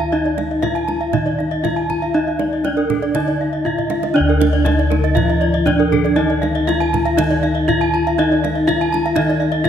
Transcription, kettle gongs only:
Already playing: D#3
0.13 D#4
0.64 D#4
1.13 D#3
1.63 D#4
2.15 D#4
2.64 D#4
3.14 D3
3.65 D#4
4.15 D4
4.20 D2
4.66 D#4
5.68 D#4
6.18 D#4
6.67 D#4
7.18 D#3
7.70 D#4
8.19 D#4
8.68 D#4
9.18 D#3
9.65 D#4

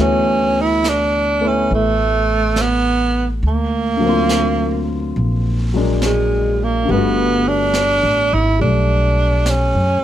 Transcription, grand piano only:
Already playing: E3 A3 B3 F#4 C#5
1.41 A3 B3 E4
3.97 D3 F#3
4.02 A#3 C4
4.09 F4
5.74 F#3 G#3 A#3 D4
6.85 D3 G3
6.91 A3 B3
6.96 F#4
8.59 G3 A3

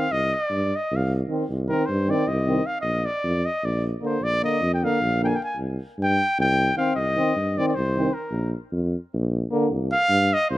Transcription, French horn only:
1.30 C4
1.69 C4
2.09 C4
2.47 C4
4.02 A#3
4.43 A#3
4.83 A#3
5.22 A#3
6.78 C4
7.17 C4
7.58 C4
7.96 C4
9.51 A#3

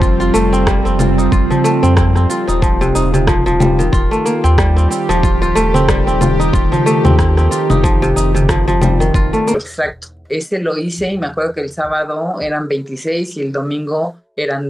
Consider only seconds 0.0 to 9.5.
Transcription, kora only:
Already playing: D#3 F3 G3 A#3 C4
0.02 F4
0.20 F4
0.34 A3
0.53 C4
0.67 G3
0.85 C4
0.99 F4
1.18 D#4
1.32 F4
1.50 F3
1.64 A3
1.83 C4
1.97 C4
2.16 C4
2.30 F4
2.48 D#4
2.62 F3
2.81 C3
2.95 D#4
3.14 C3
3.28 F3
3.46 F3
3.60 G3
3.79 D#3
3.93 F4
4.11 A3
4.25 A#3
4.44 C4
4.58 G3
4.76 C4
4.90 C4
5.09 F3
5.23 F4
5.42 F4
5.55 A3
5.74 C4
5.89 G3
6.07 C4
6.21 F4
6.39 D#4
6.53 F4
6.72 F3
6.86 A3
7.05 C4
7.19 C4
7.37 C4
7.51 F4
7.70 D#4
7.84 F3
8.02 C3
8.16 D#4
8.35 C3
8.49 F3
8.68 F3
8.81 G3
9.00 D#3
9.15 F4
9.33 A3
9.47 A#3

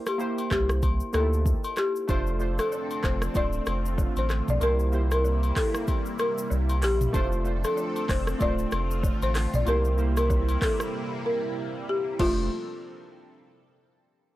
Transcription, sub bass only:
0.51 C2
1.14 D2
2.09 F1
3.04 F1
3.35 D1
3.67 F1
4.17 A1
4.48 A#1
4.61 C2
6.51 C2
6.83 A#1
7.14 F1
8.09 F1
8.41 D1
8.72 F1
9.22 A1
9.54 A#1
9.67 C2
12.20 F1

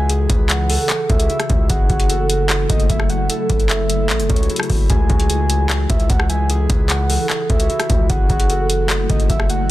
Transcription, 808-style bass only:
Already playing: C#2
0.30 C#2
1.10 C#2
1.50 C#2
1.70 F#1
1.90 F#1
2.70 F#1
2.90 F#1
3.50 F#1
4.10 A1
4.20 F#1
4.30 C#2
4.70 F#1
4.90 C#2
5.09 C#2
5.90 C#2
6.10 C#2
6.70 C#2
7.50 C#2
7.90 C#2
8.10 F#1
8.30 F#1
9.10 F#1
9.30 F#1

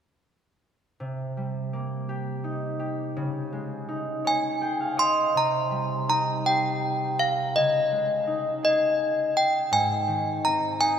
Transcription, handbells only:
4.27 G#5
4.99 C6
5.37 A#5
6.10 A#5
6.46 G5
7.19 F5
7.56 D#5
8.65 D#5
9.37 G5
9.73 G#5
10.45 A#5
10.81 G#5

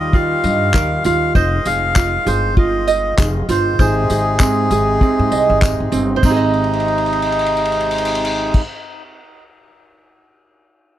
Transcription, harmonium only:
Already playing: D#3 G3 F4
1.36 G#3
3.78 C3 D#4
6.23 C3 G#3 D#4

